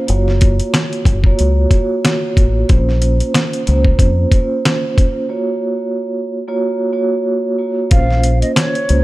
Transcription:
0.07 F#1 A#3 F4 F#4 C#5, closed hi-hat
0.28 snare
0.41 kick, closed hi-hat
0.60 closed hi-hat
0.74 snare, closed hi-hat
0.93 closed hi-hat
1.05 F#1, kick, closed hi-hat
1.24 A#3 F4 F#4 C#5, kick
1.39 C#2, closed hi-hat
1.70 A#3 F4 F#4 C#5, kick, closed hi-hat
2.05 snare, closed hi-hat
2.36 A1 A#3 F4 F#4 C#5, kick, closed hi-hat
2.68 A#1 A#3 C#4 F4 C5, kick, closed hi-hat
2.89 snare
3.02 closed hi-hat
3.20 closed hi-hat
3.34 snare, closed hi-hat
3.53 closed hi-hat
3.67 C#2 A#3 C#4 F4 C5, closed hi-hat
3.85 kick
3.99 F2, kick, closed hi-hat
4.32 A#3 C#4 F4 C5, kick, closed hi-hat
4.65 snare, closed hi-hat
4.98 kick, closed hi-hat
5.29 A#3 F4 F#4 C#5
6.48 A#3 F4 F#4 C#5
6.92 A#3 F4 F#4 C#5
7.58 A#3 F4 F#4 C#5
7.90 A#1 A#3 C#4 C5 F5, kick, closed hi-hat
8.11 snare
8.23 closed hi-hat
8.42 D#5, closed hi-hat
8.55 C#5, snare, closed hi-hat
8.75 closed hi-hat
8.89 C#2 A#3 C#4 F4 C5, closed hi-hat

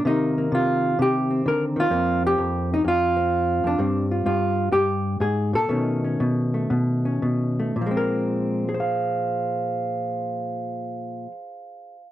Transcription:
0.05 C3 D#3 A#3 D#4
0.38 A#3
0.52 C3 F4
0.99 C3 G4
1.30 C4
1.46 D3 A#4
1.76 D#3 F4
1.90 F2 F3 A#3 C4
2.27 G4
2.38 F2
2.74 D#4
2.84 F2 F4
3.17 C4
3.64 F2 D4
3.79 G2 G3 C4
4.11 F4
4.26 G2 F4
4.72 G2 G4
5.20 G#2 G#4
5.53 A#2 A4
5.69 B2 D#3 A3 C#4
6.04 C#4
6.20 B2
6.54 A3
6.70 B2
7.05 C#4
7.22 B2
7.60 A3
7.76 A#2
7.81 F3
7.86 G#3
7.91 C4
7.97 A#4
8.69 G#4
8.74 C5
8.80 F5

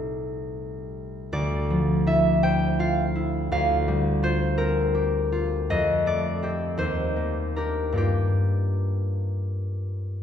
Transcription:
Already playing: C2 G3 A3 C4 D#4 A4 C5
1.32 D2 D5
1.70 F3
2.07 E4 E5
2.43 C5 G5
2.79 F4 F5
3.15 E4
3.52 D2 F5
3.88 G3
4.23 F4 C5
4.58 C4 A#4
4.95 G4
5.32 F4
5.70 F2 D#5
6.06 A3 D5
6.42 C4 G4
6.77 D#2 C5
7.16 A#3
7.56 D4 G4 A#4
7.92 G2 A#3 D4 F4
7.97 G4

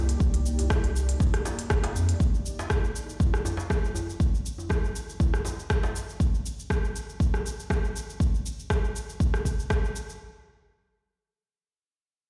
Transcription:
Already playing: C2 A#3 D#4 G4 D5
0.09 closed hi-hat, shaker
0.20 C2, kick, shaker
0.34 closed hi-hat, shaker
0.46 shaker
0.59 closed hi-hat, djembe tone, shaker
0.70 kick, cross-stick, djembe tone, shaker
0.84 closed hi-hat, shaker
0.96 shaker
1.09 closed hi-hat, shaker
1.20 kick, djembe tone, shaker
1.34 cross-stick, closed hi-hat, shaker
1.45 djembe slap, shaker
1.59 closed hi-hat, shaker
1.70 G1, kick, cross-stick, shaker
1.84 closed hi-hat, djembe slap, shaker
1.95 F2, shaker
2.09 closed hi-hat, shaker
2.20 kick, shaker
2.34 shaker
2.46 shaker
2.59 djembe slap, shaker
2.70 kick, cross-stick, djembe tone, shaker
2.84 shaker
2.96 shaker
3.09 shaker
3.20 kick, djembe tone, shaker
3.34 cross-stick, shaker
3.45 djembe tone, shaker
3.57 djembe slap, shaker
3.70 kick, cross-stick, shaker
3.85 shaker
3.95 djembe tone, shaker
4.10 shaker
4.20 kick, shaker
4.35 shaker
4.46 shaker
4.58 djembe tone, shaker
4.69 kick, cross-stick, djembe tone, shaker
4.85 shaker
4.96 shaker
5.09 shaker
5.20 kick, djembe tone, shaker
5.34 cross-stick, shaker
5.45 djembe slap, shaker
5.59 shaker
5.70 kick, cross-stick, shaker
5.83 djembe slap, shaker
5.96 shaker
6.09 shaker
6.20 kick, shaker
6.34 shaker
6.46 shaker
6.59 shaker
6.70 kick, cross-stick, shaker
6.85 shaker
6.96 shaker
7.10 shaker
7.20 kick, shaker
7.34 cross-stick, shaker
7.46 shaker
7.60 shaker
7.70 kick, cross-stick, shaker
7.85 shaker
7.96 shaker
8.10 shaker
8.20 kick, shaker
8.35 shaker
8.46 shaker
8.60 shaker
8.70 kick, cross-stick, shaker
8.85 shaker
8.96 shaker
9.09 shaker
9.20 kick, shaker
9.34 cross-stick, shaker
9.45 kick, shaker
9.60 shaker
9.70 kick, cross-stick, shaker
9.85 shaker
9.96 shaker
10.09 shaker

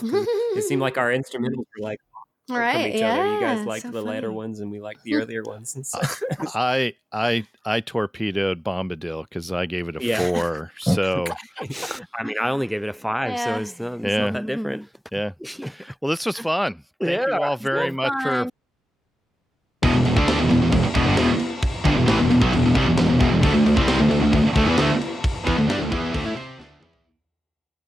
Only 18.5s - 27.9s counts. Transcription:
19.83 E1 E2 B2, kick, crash
19.94 E1 E2 B2
20.05 E1 E2 B2, crash
20.16 D2 D3 A3 D4, kick
20.28 snare, crash
20.38 E1 E2 B2
20.50 E1 E2 B2, crash
20.60 E1 E2 B2
20.72 E1 E2 B2, kick, crash
20.84 muted distorted electric guitar stroke, muted picked electric bass stroke
20.95 E1 E2 B2, kick, crash
21.06 G1 G2 D3
21.17 E1 E2 B2, snare, crash
21.39 crash
21.62 kick, crash
21.85 G1 G2 D3, kick, crash
21.96 E1 E2 B2
22.08 A1 A2 E3, snare, crash
22.19 E1 E2 B2
22.30 E1 E2 B2, crash
22.41 B1 B2 F#3, kick
22.53 E1 E2 B2, crash
22.63 E1 E2 B2
22.75 C2 C3 G3, kick, crash
22.86 E1 E2 B2
22.97 E1 E2 B2, snare, crash
23.08 E1 E2 B2
23.20 E1 E2 B2, kick, crash
23.31 E1 E2 B2
23.43 D2 D3 A3, kick, crash
23.53 D2 D3 A3
23.65 D2 D3 A3, crash
23.76 C2 C3 G3 C4, kick
23.88 snare, crash
23.99 D2 D3 A3
24.09 D2 D3 A3, crash
24.21 D2 D3 A3
24.32 D2 D3 A3, kick, crash
24.44 muted picked electric bass stroke, muted distorted electric guitar stroke
24.55 D2 D3 A3, kick, crash
24.67 E2 E3 B3
24.78 D2 D3 A3, snare, crash
25.01 crash
25.24 kick, crash
25.47 E2 E3 B3, kick, crash
25.58 D2 D3 A3
25.67 G2 G3 D4, snare, crash
25.79 D2 D3 A3
25.92 E2 E3 B3 E4, kick, crash
26.14 D2 D3 A3, kick, crash
26.24 A2 A3 E4
26.36 C3 C4 G4 C5, crash
26.58 D2 D3 A3 D4, snare
26.80 E2 E3, mid tom
26.84 B3 E4
26.93 floor tom

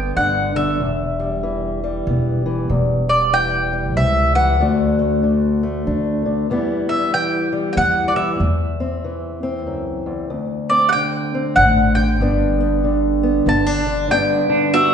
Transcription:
Already playing: G1 G2 D3 B3 G5
0.17 G1 D4 F#5
0.55 D3 E5
0.80 E1 E2
1.20 G3
1.43 E3
1.84 G3
2.07 E1 B3
2.46 E3
2.69 E1 E2
3.09 G3 D5
3.33 E3 G5
3.73 G3
3.96 C#2 C4 E5
4.35 E3 F#5
4.60 D2 D3 A3 D4 F#4
4.99 A3
5.23 D3
5.63 A3
5.87 D2 D4
6.26 D3
6.50 E2 E3 G3 B3 E4
6.89 G3 E5
7.14 E3 G5
7.52 G3
7.73 E2 G5
7.77 B3 F#5
8.08 D5
8.16 E3 E5
8.40 E2
8.80 C4
9.04 E3
9.43 C4
9.67 C#2 F#2
10.06 E2
10.30 D2
10.70 C4 D5
10.89 F#5 G5
10.94 D3
11.35 C4
11.56 A1 D4 F#5
11.95 D3 G5
12.20 G1 G2 D3 B3 D4
12.60 B3
12.84 D3
13.23 B3
13.46 G1 B3 A5
13.66 D4
13.86 D3
14.10 G2 D3 B3 D4 B4 G5
14.49 D3 D4
14.74 B3 F#4 E5

